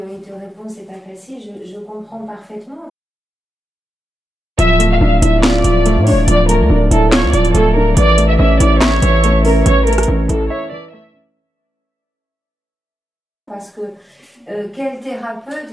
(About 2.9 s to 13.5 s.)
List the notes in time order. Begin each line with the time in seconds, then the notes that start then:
4.59 D1 F3 E5, closed hi-hat
4.79 A3, closed hi-hat
4.91 F5
5.01 D1 D4 F5
5.22 D1 E4 E5, closed hi-hat
5.43 F4 D5, snare, clap, closed hi-hat
5.64 D1 F3, closed hi-hat
5.86 A3, closed hi-hat
5.97 A2
6.07 D4 C#5, open hi-hat
6.12 D1
6.28 D1 F3 D5, closed hi-hat
6.49 A3 A#4, closed hi-hat
6.60 D2
6.70 D1 D4
6.91 D1 E4 A4, closed hi-hat
7.12 F4 C#5, snare, clap, closed hi-hat
7.23 D2
7.33 D1 F3 D5, closed hi-hat
7.45 closed hi-hat
7.54 D1 A3 A4, closed hi-hat
7.76 D4 A#4
7.97 A1 E3 D5, closed hi-hat
8.17 A3, closed hi-hat
8.29 E5
8.39 A1 C#4 E5
8.60 A1 E4 D5, closed hi-hat
8.81 C#5 E5, snare, clap, closed hi-hat
9.02 A1 E3, closed hi-hat
9.24 A3, closed hi-hat
9.45 C#4 A#4, open hi-hat
9.65 A1 E3 C#5, closed hi-hat
9.87 A3 A#4, closed hi-hat
9.93 closed hi-hat
9.98 cross-stick, closed hi-hat
10.03 closed hi-hat
10.08 A1 C#4
10.29 A1 E4 A4, closed hi-hat
10.50 C#5 E5
10.71 E3 D5
10.93 A3 E5
11.14 C#4